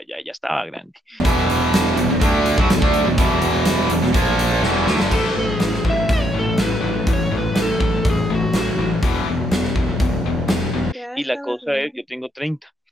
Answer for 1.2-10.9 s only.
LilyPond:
<<
  \new Staff \with { instrumentName = "Electric slide guitar" } { \time 4/4 \key a \lydian \tempo 4 = 123 r1 | r1 | a'8 gis'4 e''8 cis''8 a'8 b'4 | cis''8 b'8 a'4 gis'8 fis'8 fis'8. r16 |
r1 | }
  \new Staff \with { instrumentName = "Distorted electric guitar" } { \clef bass \time 4/4 \key a \lydian <e, b, e>4. <e, b,>16 <e, b,>16 <d a d'>8. <b, fis>16 <e, b,>16 <d a d'>8 <e, b,>16 | <e, b, e>4. <e, b,>16 <e, b,>16 <ais, eis ais>4 <e, b, e>8 <d a>16 <g, d>16 | <a, e a>8 <a, e>8 <a, e>8 <a, e>8 <a, e>8 <a, e>8 <a, e>8 <a, e>8 | <a, e>8 <a, e>8 <a, e>8 <a, e>8 <a, e>8 <a, e>8 <a, e>8 <a, e>8 |
<e, b, e>8 <e, b,>8 <e, b,>8 <e, b,>8 <e, b,>8 <e, b,>8 <e, b,>8 <e, b,>8 | }
  \new Staff \with { instrumentName = "Distorted electric guitar" } { \clef bass \time 4/4 \key a \lydian <e, b, e>4. <e, b,>16 <e, b,>16 <d a d'>8. <b, fis>16 <e, b,>16 <d a d'>8 <e, b,>16 | <e, b, e>4. <e, b,>16 <e, b,>16 <ais, eis ais>4 <e, b, e>8 <d a>16 <g, d>16 | r1 | r1 |
r1 | }
  \new Staff \with { instrumentName = "Picked electric bass" } { \clef bass \time 4/4 \key a \lydian e,,4. e,,16 e,,16 d,8. b,,16 e,,16 d,8 e,,16 | e,,4. e,,16 e,,16 ais,,4 e,,8 d,16 g,,16 | a,,8 a,,8 a,,8 a,,8 a,,8 a,,8 a,,8 a,,8 | a,,8 a,,8 a,,8 a,,8 a,,8 a,,8 a,,8 a,,8 |
e,,8 e,,8 e,,8 e,,8 e,,8 e,,8 e,,8 e,,8 | }
  \new DrumStaff \with { instrumentName = "Drums" } \drummode { \time 4/4 <hh bd>8 hh8 <hh sn>8 hh8 <hh bd>8 hh16 bd16 <hh sn>16 bd16 hh8 | <hh bd>8 hh8 <hh sn>8 hh16 sn16 <hh bd>8 hh8 sn8 sn16 sn16 | <cymc bd>4 <hh sn>16 sn16 bd8 <hh bd>4 <hh sn>4 | <hh bd>4 <hh sn>8 bd8 <hh bd>4 <hh sn>4 |
<hh bd>4 <hh sn>16 sn16 bd8 <hh bd>4 <hh sn>4 | }
>>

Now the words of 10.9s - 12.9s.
y la cosa es, yo tengo 30,